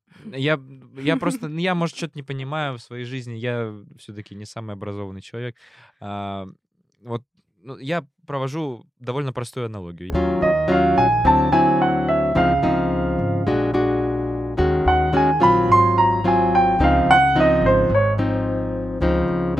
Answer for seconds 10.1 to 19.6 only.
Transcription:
10.12 upright bass D#2, nylon-string guitar D#3 F#3 C#4 F4
10.41 upright bass D#2, grand piano D#5
10.68 nylon-string guitar F#3 C#4 F4, grand piano F5
10.96 upright bass A#1, grand piano G#5
11.24 upright bass D2, nylon-string guitar D3 F#3 C4 E4, grand piano A5
11.52 nylon-string guitar F#3 C4 E4, grand piano G#5
11.82 grand piano F#5
12.08 grand piano E5
12.35 upright bass C#2, nylon-string guitar C#3 F3 C4 D#4, grand piano F5
12.63 upright bass C#2, nylon-string guitar F3 C4 D#4
13.19 upright bass G#1
13.47 upright bass A#1, nylon-string guitar A#2 G#3 D4 F#4
13.74 nylon-string guitar G#3 D4 F#4
14.57 upright bass D#2, nylon-string guitar D#3 G#3 C#4 F#4
14.86 upright bass D#2, grand piano F#5
15.13 nylon-string guitar G#3 C#4 F#4, grand piano G#5
15.40 upright bass A#1, nylon-string guitar F#3 C4 F4, grand piano B5
15.68 upright bass G#1, nylon-string guitar G#2, grand piano C6
15.98 grand piano A#5
16.24 nylon-string guitar F#3 C4 F4, grand piano G#5
16.55 grand piano G5
16.79 upright bass C#2, nylon-string guitar C#3 F3 C4 D#4
16.84 grand piano F5
17.07 upright bass C#2
17.11 grand piano F#5
17.36 nylon-string guitar F3 C4 D#4
17.40 grand piano D#5
17.62 upright bass G#1
17.66 grand piano C5
17.90 upright bass G#1, nylon-string guitar G#2
17.94 grand piano C#5
18.18 nylon-string guitar F3 C4 D#4
19.00 upright bass C#2, nylon-string guitar C#3 F3 C4 D#4
19.28 upright bass C#2

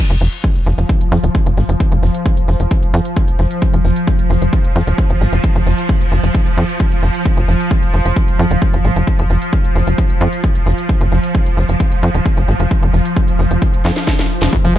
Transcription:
0.00 synth drone F3
0.10 analog synth bass F1, closed hi-hat
0.21 analog synth bass F1, open hi-hat
0.33 closed hi-hat
0.44 kick, closed hi-hat
0.56 closed hi-hat
0.67 analog synth bass F1, open hi-hat
0.78 analog synth bass F1, closed hi-hat
0.89 kick, closed hi-hat
1.01 closed hi-hat
1.12 analog synth bass F2, open hi-hat
1.24 analog synth bass D#1, closed hi-hat
1.35 kick, closed hi-hat
1.46 analog synth bass F1, closed hi-hat
1.57 analog synth bass G#1, open hi-hat
1.69 analog synth bass F1, closed hi-hat
1.80 kick, closed hi-hat
1.92 analog synth bass F1, closed hi-hat
2.03 analog synth bass F1, open hi-hat
2.15 closed hi-hat
2.26 kick, closed hi-hat
2.37 closed hi-hat
2.48 analog synth bass F1, open hi-hat
2.60 analog synth bass F1, closed hi-hat
2.71 kick, closed hi-hat
2.83 closed hi-hat
2.94 analog synth bass F2, open hi-hat
3.05 closed hi-hat
3.16 kick, closed hi-hat
3.28 closed hi-hat
3.39 analog synth bass F1, open hi-hat
3.51 closed hi-hat
3.62 kick, closed hi-hat
3.74 analog synth bass F1, closed hi-hat
3.85 analog synth bass F1, open hi-hat
3.96 closed hi-hat
4.07 kick, closed hi-hat
4.19 closed hi-hat
4.30 analog synth bass F1, open hi-hat
4.42 analog synth bass F1, closed hi-hat
4.53 kick, closed hi-hat
4.65 closed hi-hat
4.76 analog synth bass F2, open hi-hat
4.87 analog synth bass D#1, closed hi-hat
4.98 kick, closed hi-hat
5.10 analog synth bass F1, closed hi-hat
5.21 analog synth bass G#1, open hi-hat
5.33 analog synth bass F1, closed hi-hat
5.44 kick, closed hi-hat
5.55 analog synth bass F1, closed hi-hat
5.67 analog synth bass F1, open hi-hat
5.78 closed hi-hat
5.89 kick, closed hi-hat
6.01 closed hi-hat
6.12 analog synth bass F1, open hi-hat
6.24 analog synth bass F1, closed hi-hat
6.35 kick, closed hi-hat
6.47 closed hi-hat
6.57 analog synth bass F2, open hi-hat
6.69 closed hi-hat
6.80 kick, closed hi-hat
6.92 closed hi-hat
7.03 analog synth bass F1, open hi-hat
7.15 closed hi-hat
7.26 kick, closed hi-hat
7.37 analog synth bass F1, closed hi-hat
7.48 analog synth bass F1, open hi-hat
7.60 closed hi-hat
7.71 kick, closed hi-hat
7.83 closed hi-hat
7.94 analog synth bass F1, open hi-hat
8.05 analog synth bass F1, closed hi-hat
8.16 kick, closed hi-hat
8.28 closed hi-hat
8.39 analog synth bass F2, open hi-hat
8.51 analog synth bass D#1, closed hi-hat
8.62 kick, closed hi-hat
8.74 analog synth bass F1, closed hi-hat
8.85 analog synth bass G#1, open hi-hat
8.96 analog synth bass F1, closed hi-hat
9.07 kick, closed hi-hat
9.19 analog synth bass F1, closed hi-hat
9.30 analog synth bass F1, open hi-hat
9.42 closed hi-hat
9.53 kick, closed hi-hat
9.65 closed hi-hat
9.76 analog synth bass F1, open hi-hat
9.87 analog synth bass F1, closed hi-hat
9.98 kick, closed hi-hat
10.10 closed hi-hat
10.21 analog synth bass F2, open hi-hat
10.33 closed hi-hat
10.44 kick, closed hi-hat
10.55 closed hi-hat
10.66 analog synth bass F1, open hi-hat
10.78 closed hi-hat
10.89 kick, closed hi-hat
11.01 analog synth bass F1, closed hi-hat
11.12 analog synth bass F1, open hi-hat
11.24 closed hi-hat
11.35 kick, closed hi-hat
11.46 closed hi-hat
11.57 analog synth bass F1, open hi-hat
11.69 analog synth bass F1, closed hi-hat
11.80 kick, closed hi-hat
11.92 closed hi-hat
12.03 analog synth bass F2, open hi-hat
12.15 analog synth bass D#1, closed hi-hat
12.26 kick, closed hi-hat
12.37 analog synth bass F1, closed hi-hat
12.48 analog synth bass G#1, open hi-hat
12.60 analog synth bass F1, closed hi-hat
12.71 kick, closed hi-hat
12.83 analog synth bass F1, closed hi-hat
12.94 analog synth bass F1, open hi-hat
13.05 closed hi-hat
13.17 kick, closed hi-hat
13.28 closed hi-hat
13.39 analog synth bass F1, open hi-hat
13.51 analog synth bass F1, closed hi-hat
13.62 kick, closed hi-hat
13.74 closed hi-hat
13.85 analog synth bass F2, snare, open hi-hat
13.96 snare, closed hi-hat
14.07 kick, snare, closed hi-hat
14.19 snare, closed hi-hat
14.30 open hi-hat
14.42 analog synth bass F1, snare, open hi-hat
14.53 acid bass F2, synth drone F3, kick, closed hi-hat
14.64 analog synth bass F1, acid bass F3, closed hi-hat

